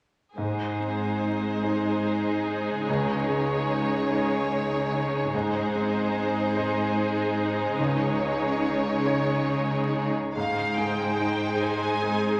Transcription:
0.36 harp G#2, cello section G#2, grand piano G#2, viola section G#3 D#4, violin section G#4 C5
0.80 harp C4
1.22 harp D#4
1.63 grand piano D#4 C5, harp G#4
2.06 harp C5
2.47 harp D#4
2.87 grand piano C#2, cello section C#3, harp C#3, violin section C#5
3.29 harp C#4
3.69 harp D#4
4.11 grand piano D#4 C#5, harp G#4
4.51 harp C#5
4.93 harp D#4
5.33 cello section G#2, harp G#2, grand piano G#2, viola section G#3 D#4, violin section G#4 C5
5.75 harp C4
6.16 harp D#4
6.56 grand piano D#4 C5, harp G#4
6.96 harp C5
7.37 harp D#4
7.78 grand piano C#2, harp C#3, cello section C#3, violin section C#5
8.20 harp C#4
8.62 harp D#4
9.04 grand piano D#4 C#5, harp G#4
9.49 harp C#5
9.93 harp D#4
10.35 harp G#2, cello section G#2, grand piano G#2, viola section G#3 D#4, violin section G#4 C5 F5
10.78 grand piano G#3, harp G#4, violin section G5
11.20 harp D#4, grand piano D#4
11.60 harp G#4, grand piano C5, violin section G#5
12.02 harp C4, grand piano G#4

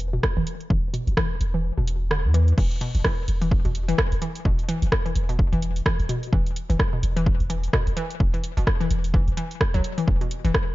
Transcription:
Already playing: sub bass E1
0.00 closed hi-hat
0.13 synth arpeggio sound B2
0.23 kick, cross-stick
0.37 sub bass E1, synth arpeggio sound E3
0.47 closed hi-hat
0.60 closed hi-hat
0.70 sub bass E1, synth arpeggio sound E3, kick
0.94 synth arpeggio sound B2, closed hi-hat
1.07 sub bass E1, closed hi-hat
1.17 synth arpeggio sound E3, kick, cross-stick
1.40 sub bass E1, closed hi-hat
1.54 synth arpeggio sound E3
1.77 sub bass E1, synth arpeggio sound B2
1.88 closed hi-hat
2.11 synth arpeggio sound D3, cross-stick
2.25 sub bass E2
2.34 synth arpeggio sound E3, closed hi-hat
2.48 closed hi-hat
2.58 sub bass E1, synth arpeggio sound E3, kick, crash
2.71 closed hi-hat
2.81 synth arpeggio sound B2, closed hi-hat
2.95 sub bass E1, closed hi-hat
3.04 synth arpeggio sound E3, kick, cross-stick
3.28 sub bass E1, closed hi-hat
3.42 synth arpeggio sound E3, closed hi-hat
3.51 kick
3.65 sub bass E1, synth arpeggio sound B2, closed hi-hat
3.75 closed hi-hat
3.88 synth arpeggio sound E3, closed hi-hat
3.98 kick, cross-stick
4.12 sub bass E1, closed hi-hat
4.22 synth arpeggio sound E3, closed hi-hat
4.35 closed hi-hat
4.45 sub bass E1, synth arpeggio sound B2, kick
4.59 closed hi-hat
4.69 synth arpeggio sound E3, closed hi-hat
4.82 sub bass E1, closed hi-hat
4.92 kick, cross-stick
5.06 synth arpeggio sound E3, closed hi-hat
5.16 sub bass E1, closed hi-hat
5.29 synth arpeggio sound B2, closed hi-hat
5.39 kick
5.53 sub bass E1, synth arpeggio sound E3, closed hi-hat
5.62 closed hi-hat
5.76 closed hi-hat
5.86 synth arpeggio sound E3, kick, cross-stick
5.99 sub bass E1, closed hi-hat
6.09 synth arpeggio sound B2, closed hi-hat
6.23 closed hi-hat
6.33 sub bass E1, synth arpeggio sound E3, kick
6.46 closed hi-hat
6.56 closed hi-hat
6.70 sub bass E1, synth arpeggio sound E3, closed hi-hat
6.79 kick, cross-stick
6.93 synth arpeggio sound B2
7.03 sub bass E1, closed hi-hat
7.17 synth arpeggio sound E3, closed hi-hat
7.26 kick
7.40 sub bass E1, closed hi-hat
7.50 synth arpeggio sound E3, closed hi-hat
7.64 closed hi-hat
7.73 synth arpeggio sound B2, kick, cross-stick
7.87 sub bass E1, closed hi-hat
7.97 synth arpeggio sound E3, closed hi-hat
8.10 closed hi-hat
8.20 sub bass E1, kick
8.34 synth arpeggio sound E3, closed hi-hat
8.44 closed hi-hat
8.57 sub bass E1, synth arpeggio sound B2, closed hi-hat
8.67 kick, cross-stick
8.80 synth arpeggio sound E3, closed hi-hat
8.90 sub bass E1, closed hi-hat
9.04 closed hi-hat
9.14 synth arpeggio sound E3, kick
9.27 sub bass E1, closed hi-hat
9.37 synth arpeggio sound E3, closed hi-hat
9.51 closed hi-hat
9.61 kick, cross-stick
9.74 sub bass B1, synth arpeggio sound F#3, closed hi-hat
9.84 closed hi-hat
9.98 synth arpeggio sound E3, closed hi-hat
10.08 sub bass E1, kick
10.21 synth arpeggio sound B2, closed hi-hat
10.31 closed hi-hat
10.45 sub bass E1, synth arpeggio sound E3, closed hi-hat
10.54 kick, cross-stick

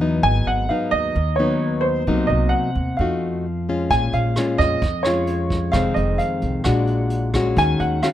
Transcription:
Already playing: upright bass E2, nylon-string guitar E3
0.01 nylon-string guitar F#3 B3 D#4
0.22 upright bass G#1, nylon-string guitar G#2, grand piano G#5
0.46 upright bass G#1, grand piano F#5
0.69 nylon-string guitar F#3 B3 D#4, grand piano F5
0.91 upright bass D#2, grand piano D#5
1.15 upright bass D#2, nylon-string guitar D#3
1.36 nylon-string guitar F#3 B3, grand piano C#5
1.40 nylon-string guitar D#4
1.81 grand piano C5
2.07 upright bass C2, nylon-string guitar C3 F#3 A#3 D#4
2.27 upright bass C2, grand piano D#5
2.49 grand piano F#5
2.75 upright bass D#2
2.97 upright bass F2, nylon-string guitar F3 A3 D#4, grand piano F5
3.01 nylon-string guitar F#4
3.69 nylon-string guitar G#3 C#4 F4
3.90 upright bass A#1, nylon-string guitar A#2, grand piano G#5, kick, closed hi-hat
4.13 upright bass A#1, grand piano F5, closed hi-hat
4.36 nylon-string guitar G#3 C#4 F4, cross-stick, closed hi-hat
4.58 upright bass F2, grand piano D#5, kick, closed hi-hat
4.82 upright bass F2, nylon-string guitar F2, kick, closed hi-hat
5.03 nylon-string guitar G#3 C#4 F4, grand piano C#5, cross-stick, closed hi-hat
5.27 closed hi-hat
5.50 kick, closed hi-hat
5.72 upright bass F1, nylon-string guitar F2 D#3 G#3 C4, grand piano F5, kick, cross-stick, closed hi-hat
5.94 upright bass F1, grand piano D#5, closed hi-hat
6.18 grand piano F5, closed hi-hat
6.42 upright bass C2, closed hi-hat
6.64 upright bass A#1, nylon-string guitar A#2 G#3 D4 F#4, grand piano F#5, kick, cross-stick, closed hi-hat
6.87 closed hi-hat
7.10 closed hi-hat
7.34 nylon-string guitar G#3 C#4 F#4, kick, cross-stick, closed hi-hat
7.56 upright bass D#2, nylon-string guitar D#3, grand piano G#5, kick, closed hi-hat
7.80 upright bass D#2, grand piano F#5, closed hi-hat
8.03 nylon-string guitar G#3 C#4 F#4, grand piano F5, cross-stick, closed hi-hat

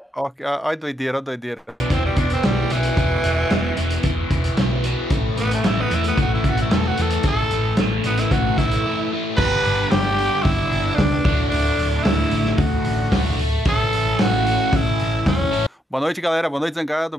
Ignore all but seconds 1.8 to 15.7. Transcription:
Already playing: overdriven electric guitar B2 E3
1.80 tenor saxophone D4
1.90 picked electric bass E1, overdriven electric guitar E2 B2 E3, tenor saxophone C4, kick, closed hi-hat
2.06 tenor saxophone G3
2.16 picked electric bass E1, overdriven electric guitar E2 B2 E3, tenor saxophone D4, kick, closed hi-hat
2.30 tenor saxophone C4, closed hi-hat
2.43 picked electric bass B1, overdriven electric guitar E2 B2 E3, tenor saxophone G3, snare, closed hi-hat
2.70 picked electric bass B1, overdriven electric guitar E2 B2 E3, tenor saxophone E3, closed hi-hat
2.83 closed hi-hat
2.97 picked electric bass E1, overdriven electric guitar E2 B2 E3, kick, closed hi-hat
3.24 picked electric bass E1, overdriven electric guitar E2 B2 E3, closed hi-hat
3.50 picked electric bass E1, overdriven electric guitar E2 B2 E3, snare, closed hi-hat
3.77 picked electric bass E1, overdriven electric guitar E2 B2 E3, closed hi-hat
3.90 closed hi-hat
4.03 picked electric bass E1, overdriven electric guitar E2 B2 E3, kick, closed hi-hat
4.30 picked electric bass E1, overdriven electric guitar E2 B2 E3, kick, snare, closed hi-hat
4.44 closed hi-hat
4.57 picked electric bass B1, overdriven electric guitar E2 B2 E3, snare, closed hi-hat
4.84 overdriven electric guitar E2 B2 E3, closed hi-hat
5.10 picked electric bass A1, overdriven electric guitar A2 E3 A3, kick, closed hi-hat
5.37 picked electric bass A1, overdriven electric guitar A2 E3 A3, tenor saxophone B3, closed hi-hat
5.51 tenor saxophone A3, closed hi-hat
5.64 picked electric bass A1, overdriven electric guitar A2 E3 A3, tenor saxophone E4, snare, closed hi-hat
5.81 tenor saxophone B3
5.89 picked electric bass E2, overdriven electric guitar A2 E3 A3, closed hi-hat
5.95 tenor saxophone E4
6.04 tenor saxophone B3, closed hi-hat
6.16 picked electric bass A1, overdriven electric guitar A2 E3 A3, kick, closed hi-hat
6.21 tenor saxophone F#4
6.34 tenor saxophone E4
6.44 picked electric bass A1, overdriven electric guitar A2 E3 A3, kick, closed hi-hat
6.48 tenor saxophone F#4
6.57 closed hi-hat
6.61 tenor saxophone E4
6.70 picked electric bass E1, overdriven electric guitar A2 E3 A3, tenor saxophone A4, snare, closed hi-hat
6.88 tenor saxophone F#4
6.97 picked electric bass E2, overdriven electric guitar A2 E3 A3, closed hi-hat
7.02 tenor saxophone A4
7.10 closed hi-hat
7.23 picked electric bass A1, overdriven electric guitar A2 E3 A3, kick, closed hi-hat
7.28 tenor saxophone A4
7.51 picked electric bass A1, overdriven electric guitar A2 E3 A3, closed hi-hat
7.77 picked electric bass A1, overdriven electric guitar A2 E3 A3, snare, closed hi-hat
8.04 picked electric bass A1, overdriven electric guitar A2 E3 A3, tenor saxophone B3, closed hi-hat
8.18 tenor saxophone E4, closed hi-hat
8.31 picked electric bass A1, overdriven electric guitar A2 E3 A3, tenor saxophone F#4, kick, closed hi-hat
8.58 picked electric bass A1, overdriven electric guitar A2 E3 A3, tenor saxophone E4, kick, snare, closed hi-hat
8.71 closed hi-hat
8.85 overdriven electric guitar A2 E3 A3
9.12 overdriven electric guitar A2 E3 A3
9.37 picked electric bass G1, overdriven electric guitar G2 D3 G3 B3 D4, tenor saxophone B4, kick, crash
9.42 overdriven electric guitar G4
9.65 picked electric bass G1, open hi-hat
9.91 picked electric bass G1, tenor saxophone G4, snare, open hi-hat
10.19 open hi-hat
10.43 picked electric bass G1, tenor saxophone E4, kick, open hi-hat
10.72 picked electric bass G1, open hi-hat
10.95 picked electric bass C#2, tenor saxophone D4, kick, snare, open hi-hat
11.25 picked electric bass D1, overdriven electric guitar D2 A2 D3 A3 F#4, kick, open hi-hat
11.49 picked electric bass D1, tenor saxophone D4, open hi-hat
11.79 picked electric bass D1, open hi-hat
12.03 picked electric bass D1, tenor saxophone E4, snare, open hi-hat
12.31 picked electric bass A1, open hi-hat
12.45 snare
12.52 tenor saxophone E4
12.57 picked electric bass D1, tenor saxophone F#4, kick, open hi-hat
12.85 picked electric bass A1, open hi-hat
13.12 picked electric bass D1, overdriven electric guitar D2 A2 D3 A3, kick, snare, open hi-hat
13.16 overdriven electric guitar F#4
13.38 picked electric bass D1, open hi-hat
13.65 picked electric bass A1, overdriven electric guitar A2 E3 A3 C#4 E4, tenor saxophone A4, kick, open hi-hat
13.70 overdriven electric guitar A4
13.93 picked electric bass A1, open hi-hat
14.19 picked electric bass A1, tenor saxophone F#4, snare, open hi-hat
14.47 open hi-hat
14.73 picked electric bass A1, tenor saxophone E4, kick, open hi-hat
14.99 picked electric bass A1, open hi-hat
15.26 picked electric bass E2, tenor saxophone C#4, kick, snare, open hi-hat
15.52 picked electric bass A1, overdriven electric guitar E3 A3 C#4 E4 A4, open hi-hat
15.57 overdriven electric guitar A2

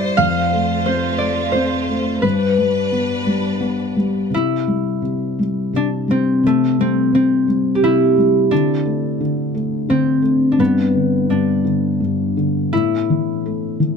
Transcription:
Already playing: felt piano G2 G3 E4, string section G3 E4 C5, harp C5 D5
0.17 felt piano F2, string section A3 F4, harp F5
0.53 felt piano A3
0.86 felt piano C4, harp C5
1.18 felt piano A3, harp D5
1.52 felt piano C4, harp C5
1.89 felt piano A3
2.22 felt piano G2, string section G3 D4 B4, harp B4
2.58 felt piano G3
2.92 felt piano B3
3.27 felt piano G3
3.61 felt piano B3
3.97 felt piano G3
4.30 felt piano C3
4.34 harp E4
4.68 felt piano G3
5.02 felt piano C3
5.39 felt piano G3
5.73 felt piano C3, harp D4
6.08 felt piano G3, harp C4
6.43 felt piano C3, harp A3
6.79 felt piano G3, harp C4
7.13 felt piano C3, harp C4
7.48 felt piano G3
7.75 harp G4
7.82 felt piano C3, harp E4
8.18 felt piano G3
8.51 felt piano D3, harp D4
8.86 felt piano A3
9.21 felt piano D3
9.54 felt piano A3
9.88 felt piano D3, harp C4
10.22 felt piano A3
10.52 harp D4
10.59 felt piano G2, harp B3
10.94 felt piano D3
11.29 felt piano G2, harp D4
11.65 felt piano D3
12.00 felt piano G2
12.37 felt piano D3
12.73 felt piano A2, harp E4
13.10 felt piano E3
13.46 felt piano A3
13.80 felt piano E3

